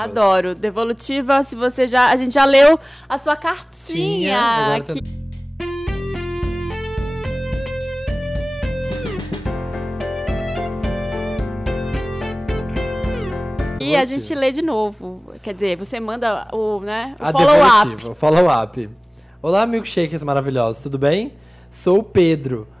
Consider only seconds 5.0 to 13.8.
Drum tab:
CC |----------------|----------------|x---------------|----------------|
HH |x-x-x-x-x-x-x-x-|x-x-x-x-x-x-----|--x-x-x-x-x-x-x-|x-x-x-x-x-x-x-x-|
SD |----------------|------------oooo|----------------|----------------|
BD |------o---o---o-|--o---o-o-o-----|o-----o---o---o-|o-o---o-o-o---o-|